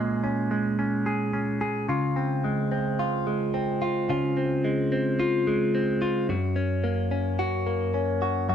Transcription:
Already playing: A#2 G#3 C#4 G#4
0.24 C#4
0.51 G#3
0.79 C#4
1.06 G#4
1.33 C#4
1.61 G#4
1.89 C#3 F4
2.16 C4
2.44 G#3
2.72 C4
2.99 F4
3.27 G#3
3.54 C4
3.82 F4
4.09 C#3 F4
4.37 C4
4.64 G#3
4.92 C4
5.20 F4
5.47 G#3
5.75 C4
6.02 F4
6.29 F#2 F#4
6.56 C#4
6.84 A#3
7.11 C#4
7.39 F#4
7.66 A#3
7.94 C#4
8.22 F#4
8.49 F#2 F#4

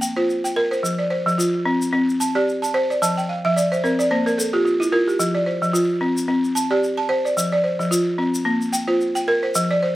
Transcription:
0.01 G5, shaker
0.16 F4 C5
0.30 shaker
0.44 G5, shaker
0.56 A#4
0.71 C5, shaker
0.83 F3, shaker
0.99 D5
1.10 C5
1.26 F3, shaker
1.38 F4, shaker
1.66 C4
1.82 shaker
1.93 C4
2.09 shaker
2.20 A5, shaker
2.35 G4 D5
2.49 shaker
2.62 A5, shaker
2.74 C5
2.90 D5, shaker
3.02 F3 A5, shaker
3.17 G5, shaker
3.29 F5
3.45 F3 E5
3.56 D5, shaker
3.72 C5, shaker
3.84 C4 A#4, shaker
3.99 D5, shaker
4.11 A#3 C5
4.26 A#4, shaker
4.38 A4, shaker
4.53 F4 G4
4.65 F4, shaker
4.80 E4, shaker
4.92 F4 A#4
5.08 G4, shaker
5.19 F3, shaker
5.35 D5
5.46 C5
5.62 F3, shaker
5.73 F4, shaker
6.01 C4
6.17 shaker
6.28 C4
6.44 shaker
6.55 A5, shaker
6.71 G4 D5
6.84 shaker
6.97 A5
7.09 C5
7.25 D5, shaker
7.37 F3, shaker
7.52 D5
7.64 C5
7.79 F3, shaker
7.91 F4, shaker
8.18 C4
8.35 shaker
8.45 A#3
8.62 shaker
8.73 G5, shaker
8.88 F4 C5
9.01 shaker
9.15 G5, shaker
9.28 A#4
9.43 C5
9.55 F3, shaker
9.71 D5
9.83 C5

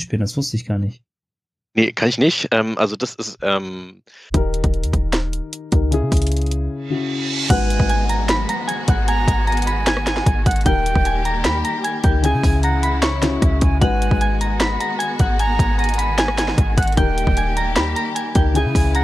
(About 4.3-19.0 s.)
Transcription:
4.34 D#1 D#3 D#4 G4 A#4, kick, closed hi-hat
4.54 closed hi-hat
4.64 D#1, kick, closed hi-hat
4.74 closed hi-hat
4.84 D#2, closed hi-hat
4.93 D#1, kick, closed hi-hat
5.13 snare, closed hi-hat
5.33 closed hi-hat
5.53 closed hi-hat
5.72 C#2 D#3 D#4 G4 A#4, kick, closed hi-hat
5.91 C#3 C#4 E4 G#4, closed hi-hat
6.02 C#3
6.12 C#2, kick, closed hi-hat, open hi-hat
6.17 closed hi-hat
6.22 closed hi-hat
6.27 closed hi-hat
6.32 closed hi-hat
6.37 closed hi-hat
6.41 closed hi-hat
6.46 closed hi-hat
6.51 closed hi-hat
6.71 reverse cymbal
6.90 C#3 C#4 E4 F#4
7.49 G#1 D#3 G#3 B3 D#4 F#4 B4 F#5 G#5 F#6, kick, closed hi-hat, crash, downlifter
7.70 closed hi-hat
7.80 G#1, kick
7.89 G#5 G#6, closed hi-hat
8.09 A#5 A#6, closed hi-hat
8.29 B5 B6, snare, closed hi-hat
8.49 A#5 A#6, closed hi-hat
8.68 G#5 G#6, closed hi-hat
8.88 G#1 F#5 F#6, kick, closed hi-hat
9.08 G#5 A#5 G#6, closed hi-hat
9.28 G#1, kick, closed hi-hat
9.47 G#5 A#5 A#6, closed hi-hat
9.52 closed hi-hat
9.57 closed hi-hat
9.62 closed hi-hat
9.67 B5 B6, closed hi-hat
9.86 G#5 G#6, snare, closed hi-hat
9.97 cross-stick
10.07 G#5 G#6, snare, closed hi-hat
10.17 snare
10.26 G#1, kick, closed hi-hat
10.46 G#1 F#5 F#6, kick, closed hi-hat
10.51 closed hi-hat
10.56 closed hi-hat
10.61 closed hi-hat
10.65 D#1 D#3 G3 A#3 D#4 G4 A#4 G5 G6, kick, closed hi-hat
10.86 closed hi-hat
10.95 D#1, kick
11.05 G#5 G#6, closed hi-hat
11.25 A#5 A#6, closed hi-hat
11.44 D#2 B5 B6, snare, closed hi-hat
11.64 A#5 A#6, closed hi-hat
11.84 G#5 G#6, closed hi-hat
12.03 C#2 D#3 D#4 G4 A#4 G5 G6, kick, closed hi-hat
12.23 C#3 E3 G#3 C#4 E4 G#4 G#5 G#6, closed hi-hat
12.34 C#3
12.43 C#2, kick, open hi-hat
12.63 F#5 A#5 A#6, closed hi-hat
12.83 B5 B6, closed hi-hat
13.02 C#5 C#6, snare, closed hi-hat
13.21 C#3 C#4 E4 F#4, snare, closed hi-hat
13.42 C#2 E5, kick, cross-stick, closed hi-hat
13.61 C#2 G#5, kick, closed hi-hat
13.81 G#1 D#3 G#3 B3 D#4 F#4 B4 F#5 G#5 F#6, kick, closed hi-hat
14.02 closed hi-hat
14.11 G#1, kick
14.21 G#5 G#6, closed hi-hat
14.41 A#5 A#6, closed hi-hat
14.60 B5 B6, snare, closed hi-hat
14.80 A#5 A#6, closed hi-hat
14.99 G#5 G#6, closed hi-hat
15.19 G#1 F#5 F#6, kick, closed hi-hat
15.39 G#5 A#5 G#6, closed hi-hat
15.59 G#1, kick, closed hi-hat
15.78 G#5 A#5 A#6, closed hi-hat
15.84 closed hi-hat
15.89 closed hi-hat
15.94 closed hi-hat
15.98 B5 B6, closed hi-hat
16.18 G#5 G#6, snare, closed hi-hat
16.28 cross-stick
16.38 G#5 G#6, snare, closed hi-hat
16.48 snare
16.58 G#1, kick, closed hi-hat
16.77 G#1 F#5 F#6, kick, closed hi-hat
16.83 closed hi-hat
16.87 closed hi-hat
16.92 closed hi-hat
16.97 D#1 D#3 G3 A#3 D#4 G4 A#4 G5 G6, kick, closed hi-hat
17.18 closed hi-hat
17.27 D#1, kick
17.37 G#5 G#6, closed hi-hat
17.57 A#5 A#6, closed hi-hat
17.76 D#2 B5 B6, snare, closed hi-hat
17.96 A#5 A#6, closed hi-hat
18.15 G#5 G#6, closed hi-hat
18.35 C#2 D#3 D#4 G4 A#4 G5 G6, kick, closed hi-hat
18.54 C#3 E3 G#3 C#4 E4 G#4 G#5 G#6, closed hi-hat
18.65 C#3
18.75 C#2, kick, open hi-hat
18.95 F#5 A#5 A#6, closed hi-hat

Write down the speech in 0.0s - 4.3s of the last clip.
spielen? Das wusste ich gar nicht. Nee, kann ich nicht. Ähm, also das ist ähm,